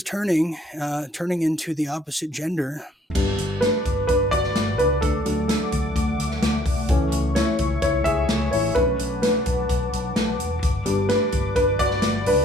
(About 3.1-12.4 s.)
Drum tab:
CC |x---------------|----------------|----------------|----------------|
HH |--x-x-x-x-x-x-x-|x-x-x-x-x-x-x-o-|x-x-x-x-x-x-x-o-|x-x-x-x-x-x-x-x-|
SD |----o------oo---|----o------oo---|----o-------o---|----o-------o---|
BD |o-----o-o-o-----|o-----o-o-----o-|o-----o-o-o-----|o-----o-o-------|

CC |----------------|
HH |x-x-x-x-x-x-x-o-|
SD |----o------oo---|
BD |o-----o-o-o-----|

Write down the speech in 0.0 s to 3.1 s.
turning, uh, turning into the opposite gender,